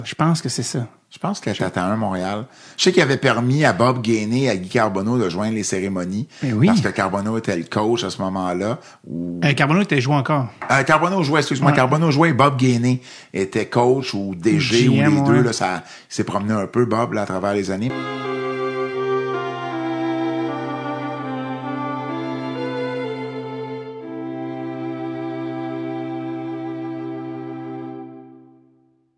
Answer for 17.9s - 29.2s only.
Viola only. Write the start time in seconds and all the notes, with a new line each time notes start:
17.90 G#4
18.25 G4
18.96 G4
19.33 F4
19.71 E4
20.48 D4
21.25 C4
21.65 D4
22.08 E4
22.55 B4
23.03 A4
24.08 E4